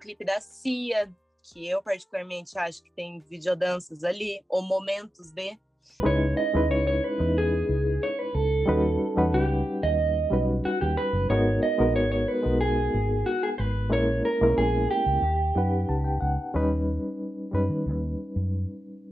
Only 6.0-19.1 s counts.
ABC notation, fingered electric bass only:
X:1
M:4/4
L:1/16
Q:1/4=91
K:D#m
V:1 name="Fingered electric bass" clef=bass
C,,2 z D,, C,,2 z =E,,3 C,,2 z2 C,,2 | D,,2 z =E,, C,,2 z D,,3 B,,,2 z D,, z F,,, | G,,,2 z A,,, G,,,2 z B,,,3 G,,,2 z2 G,,,2 | A,,,2 z B,,, A,,,2 z C,, D,,2 F,,2 C,,2 C,, z |
D,,3 z3 F,, D, D,,2 z F,,2 z3 |]